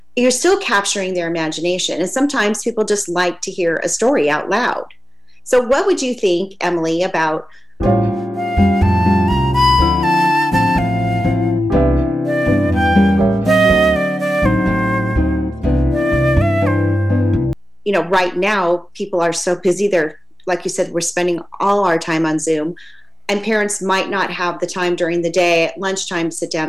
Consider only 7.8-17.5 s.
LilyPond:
<<
  \new Staff \with { instrumentName = "Flute" } { \time 4/4 \key c \major \tempo 4 = 123 r4 eis''4 a''4 bes''8 b''8~ | b''8 a''4 a''8 f''4. r8 | r4 d''4 g''4 r8 ees''8~ | ees''8 d''8 d''8 c''2 r8 |
r8 d''4 e''8 c''4. r8 | }
  \new Staff \with { instrumentName = "Grand piano" } { \time 4/4 \key c \major <g' bis' cis'' eis''>1 | <a' c'' e'''>1 | <g' b' d'' e''>2. <g' bes' cis'' e''>4 | <fis' a' c'' ees''>1 |
r1 | }
  \new Staff \with { instrumentName = "Nylon-string guitar" } { \time 4/4 \key c \major << { <g cis' eis'>4. <g cis' eis'>4 <g cis' eis'>4. | <f c' e'>4 r8 <f c'>4. <f c' e'>8 r8 | <e b d'>4. <e b d'>4 <g bes des'>4 <fis c'>8~ | <fis c'>4. <fis c' ees'>4. <fis c' ees'>8 r8 |
<e b d'>2 <e d'>8 r8 <e b d'>8 r8 | } \\ { a,2 a,2 | d2 a,2 | c2 g,4 r4 | d2 a,2 |
c2 g,2 | } >> }
  \new Staff \with { instrumentName = "Upright bass" } { \clef bass \time 4/4 \key c \major a,,8 r4 eis,16 r16 eis,4 bis,,4 | d,8 r4 a,,16 r16 a,,4 a,,4 | c,8 r4 g,8 e,4 a,,4 | d,8 r4 a,,16 r16 a,,4 d,4 |
c,8 r8 c,8 g,2 c,8 | }
>>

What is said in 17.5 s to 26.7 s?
you know, right now people are so busy. They're like you said, we're spending all our time on Zoom, and parents might not have the time during the day at lunchtime to sit down